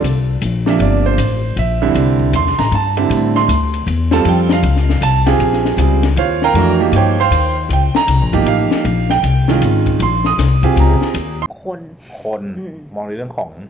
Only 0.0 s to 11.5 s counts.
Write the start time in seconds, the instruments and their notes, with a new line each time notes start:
0.02 upright bass C2, hi-hat pedal, ride
0.41 upright bass A#1, hi-hat pedal, ride
0.66 grand piano C3 F3 A#3 D4 E5, snare
0.79 upright bass G1, grand piano D5, ride
1.06 grand piano C5
1.18 upright bass A1, hi-hat pedal, ride
1.56 upright bass A#1, grand piano E5, ride
1.82 grand piano D3 G3 C4 E4
1.94 upright bass C2, ride
2.19 kick
2.33 upright bass E2, grand piano C6, hi-hat pedal, ride
2.46 upright bass C2, snare
2.58 upright bass A1, grand piano A#5, snare, ride
2.71 upright bass G2, grand piano A5, ride
2.97 grand piano D3 G3 C4 E4, ride
3.10 upright bass A2, ride
3.36 grand piano C6, snare
3.48 upright bass D2, hi-hat pedal, ride
3.74 ride
3.87 upright bass E2, ride
4.11 grand piano G3 C4 F4 A4 A5, snare
4.25 upright bass F2, grand piano G5, ride
4.49 grand piano F5, snare
4.63 upright bass C#2, ride
4.77 snare
4.90 snare
5.01 upright bass C2, grand piano A5, hi-hat pedal, ride
5.26 grand piano C4 F4 G4 G#4, snare, ride
5.39 upright bass A#1, ride
5.53 snare
5.65 snare
5.77 upright bass C#2, grand piano G3 C4 F4 G#4, hi-hat pedal, ride
6.03 snare, ride
6.16 upright bass D#2, grand piano F4 C5 C#5 F5, ride
6.42 grand piano A#4 F5 G5 A#5, snare
6.53 upright bass F2, grand piano E3 A3 D4 F#4, ride
6.79 grand piano F3 A#3 D#4 G4
6.92 upright bass G2, hi-hat pedal, ride
6.96 grand piano G4 C5 C#5 G5
7.20 grand piano C5 F5 G5 C6
7.30 upright bass D#2, hi-hat pedal, ride
7.69 upright bass C#2, grand piano G5, ride
7.95 grand piano A#5, muted upright bass stroke, snare
8.07 upright bass C2, hi-hat pedal, ride
8.21 upright bass A#1
8.33 upright bass G1, grand piano F3 A#3 D#4 G4, kick, ride
8.46 upright bass A1, grand piano F5, ride
8.71 muted upright bass stroke, snare
8.84 upright bass A#1, ride
9.10 grand piano G5, snare
9.23 upright bass C2, ride
9.48 grand piano D#3 G#3 C#4 F4, snare
9.61 upright bass G#1, hi-hat pedal, ride
9.86 kick, ride
9.99 upright bass A#1, grand piano C6, ride
10.24 grand piano D#6, snare
10.38 upright bass C2, snare, hi-hat pedal, ride
10.63 grand piano C4 F4 G4 G#4, kick, ride
10.76 upright bass C#2, ride
10.80 grand piano A#5
11.01 muted upright bass stroke, snare
11.14 upright bass D#2, ride
11.42 grand piano C6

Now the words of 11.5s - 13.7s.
คนคนอืมมองในเรื่องของ